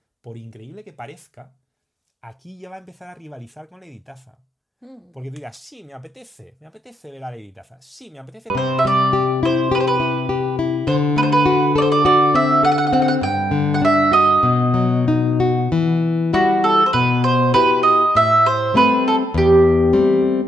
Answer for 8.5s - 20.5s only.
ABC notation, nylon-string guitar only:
X:1
M:4/4
L:1/8
Q:1/4=101
K:Bphr
V:1 name="Nylon-string guitar"
C, G, G E G E G E | D, A, F A F C A C | G,, D, D F B,, F, ^D F | [K:Em] E,2 [G,EF]2 B,,2 [EFG]2 |
A,,2 [G,A,C]2 E,,2 [G,A,C]2 |]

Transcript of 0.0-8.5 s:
por increíble que parezca, aquí ya va a empezar a rivalizar con la editaza. Porque tú dirás, sí, me apetece, me apetece ver a la editaza, sí, me apetece